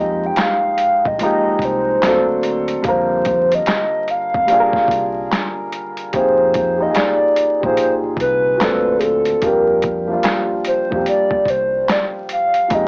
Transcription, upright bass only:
Already playing: F2
1.06 A#1
1.46 muted upright bass stroke
1.59 C2
2.03 D2
2.85 F2
4.35 F2
4.73 muted upright bass stroke
4.88 C2
6.14 F2
7.64 A#1
8.04 muted upright bass stroke
8.17 C2
8.61 D2
9.43 F2
10.92 F2
11.31 muted upright bass stroke
11.46 C2
12.71 F2

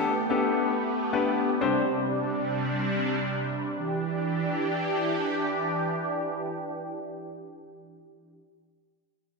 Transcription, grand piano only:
Already playing: B3 D4 G4 A4
0.30 B3 D4 G4 A4
1.13 B3 D4 G4 B4
1.61 C4 D4 G4 C5

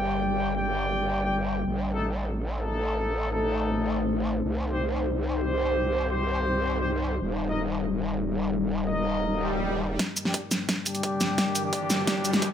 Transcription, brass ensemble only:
Already playing: G4 D5 G5
0.54 G4 D5 G5
1.24 G4 D5 G5
1.93 A3 D#4 A4
2.54 A3 D#4 A4
3.32 A3 D#4 A4
4.70 C4 G4 C5
5.31 C4 G4 C5
6.09 C4 G4 C5
6.79 C4 G4 C5
7.48 D#4 A#4 D#5
8.87 D#4 A#4 D#5
10.25 G3 D4 G4
10.86 G3 D4 G4
11.64 G3 D4 G4
12.33 G3 D4 G4

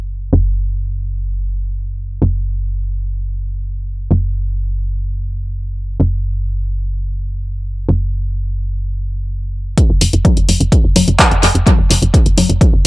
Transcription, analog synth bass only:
Already playing: F#1
0.33 F#1
2.22 F#1
4.11 F#1
6.00 F#1
7.89 F#1
9.90 F#1
10.01 F#1
10.13 F#1
10.37 F#1
10.49 F#1
10.60 F#1
10.84 F#1
10.96 F#1
11.08 F#1
11.31 F#1
11.43 F#1
11.55 F#1
11.78 F#1
11.90 F#1
12.02 F#1
12.26 F#1
12.38 F#1
12.49 F#1
12.73 F#1

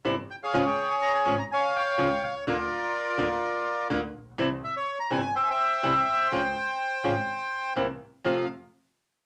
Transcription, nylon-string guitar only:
0.05 C3 E3 G3 C4 E4
0.53 C#3 F3 G#3 C#4 F4
1.25 C#3 F3 G#3 C#4 F4
1.98 C#3 F3 G#3 C#4 F4
2.47 D3 A#3 D4 F4
3.18 D3 A#3 D4 F4
3.90 D3 A#3 D4 F4
4.38 C3 E3 G3 C4 E4
5.10 C3 E3 G3 C4 E4
5.83 C3 E3 G3 C4 E4
6.32 C#3 F3 G#3 C#4 F4
7.04 C#3 F3 G#3 C#4 F4
7.76 C3 E3 A#3 C4 E4
8.24 F2 C3 F3 A3 C4 F4

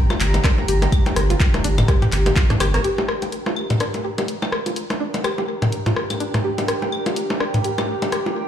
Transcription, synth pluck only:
0.10 F4
0.44 D4
0.68 G4
0.82 G4
1.06 G5
1.30 F4
1.64 D4
1.88 G4
2.02 G4
2.26 G4
2.36 F4
2.50 D4
2.60 G4
2.74 A#4
2.84 G4
2.98 G4
3.22 G5
3.46 F4
3.80 D4
4.04 G4
4.18 G4
4.42 G5
4.66 F4
5.00 D4
5.24 G4
5.38 G4
5.62 G5
5.86 F4
6.20 D4
6.44 G4
6.58 G4
6.82 G5
7.06 F4
7.40 D4
7.64 G4
7.78 G4
8.02 G5
8.26 F4

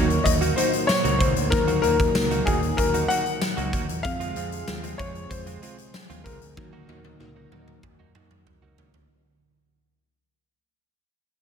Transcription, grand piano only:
Already playing: C#5
0.24 D#5
0.56 C5
0.87 C#5
1.19 C5
1.50 A#4
1.82 A#4
2.45 G#4
2.77 A#4
3.08 F#5
4.03 F5
4.98 C#5
5.30 C5
6.24 A#4

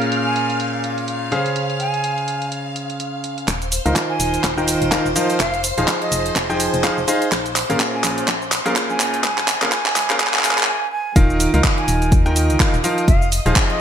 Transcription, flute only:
0.26 G#5
1.80 G#5
4.10 G#5
5.40 F5
6.01 D#5
7.94 G#5
8.90 G#5
9.24 G#5
9.72 G#5
10.20 G#5
10.44 G#5
10.68 G#5
10.92 G#5
11.78 G#5
13.08 F5
13.70 D#5

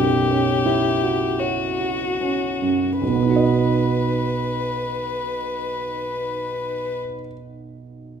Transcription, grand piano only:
Already playing: B1 F#2 C#4 E4 F#4 C#5
0.31 C#4
0.66 E4
1.02 F#4
1.39 C#5
1.80 F#4
2.21 C#4
2.62 F#2
3.01 B1
3.08 B2
3.16 B3
3.22 D#4
3.30 F#4
3.36 D#5

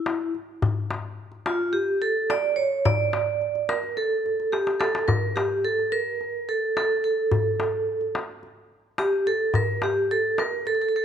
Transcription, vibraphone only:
Already playing: E4
1.47 F4
1.73 G4
2.02 A4
2.30 D5
2.56 C#5
2.85 D5
3.69 A#4
3.97 A4
4.52 G4
4.80 A4
5.08 A#4
5.36 G4
5.65 A4
5.92 A#4
6.49 A4
6.77 A4
7.04 A4
8.99 G4
9.27 A4
9.55 A#4
9.83 G4
10.11 A4
10.39 A#4
10.67 A4
10.75 A4
10.82 A4
10.89 A4
10.96 A4

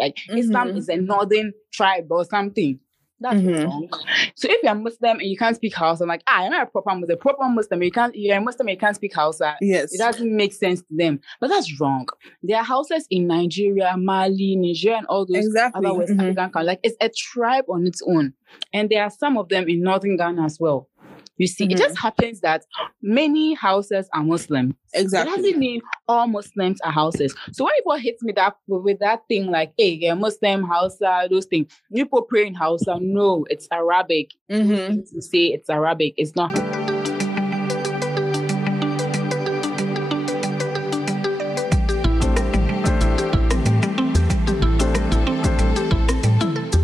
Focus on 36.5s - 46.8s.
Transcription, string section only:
Already playing: G4
36.55 D3 G3 B3
41.71 E3 A3 C4 G4
44.30 A4

